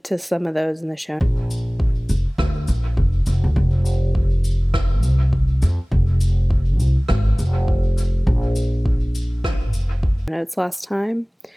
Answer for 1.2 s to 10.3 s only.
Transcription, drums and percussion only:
1.21 kick
1.51 cabasa
1.80 kick
2.09 cabasa
2.38 kick, cross-stick
2.68 cabasa
2.97 kick
3.26 cabasa
3.56 kick
3.86 cabasa
4.15 kick
4.44 cabasa
4.74 kick, cross-stick
5.03 cabasa
5.33 kick
5.62 cabasa
5.92 kick
6.21 cabasa
6.50 kick
6.80 cabasa
7.08 kick, cross-stick
7.39 cabasa
7.68 kick
7.98 cabasa
8.27 kick
8.56 cabasa
8.86 kick
9.15 cabasa
9.44 kick, cross-stick
9.73 cabasa
10.03 kick

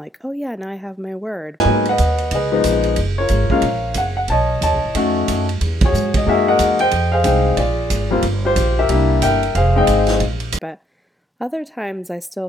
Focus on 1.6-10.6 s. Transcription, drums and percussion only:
1.85 ride
1.98 kick, hi-hat pedal, ride
2.18 ride
2.31 kick, ride
2.64 kick, hi-hat pedal, ride
2.83 ride
2.96 kick, ride
3.29 kick, hi-hat pedal, ride
3.50 kick
3.62 kick, ride
3.94 kick, hi-hat pedal, ride
4.28 kick, ride
4.62 kick, hi-hat pedal, ride
4.95 kick, ride
5.28 kick, hi-hat pedal, ride
5.49 ride
5.61 kick, ride
5.81 kick, ride
5.94 hi-hat pedal
6.14 kick, ride
6.27 kick
6.59 kick, hi-hat pedal, ride
6.79 ride
6.91 kick, ride
7.24 kick, hi-hat pedal, ride
7.57 kick, ride
7.90 kick, hi-hat pedal, ride
8.22 kick, ride
8.56 kick, hi-hat pedal, ride
8.89 kick, ride
9.22 kick, hi-hat pedal, ride
9.43 ride
9.55 kick, ride
9.87 kick, hi-hat pedal, ride
10.07 snare, ride
10.20 kick, ride
10.40 ride
10.52 kick, hi-hat pedal, ride

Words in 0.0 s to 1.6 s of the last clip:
like, oh yeah, now I have my word.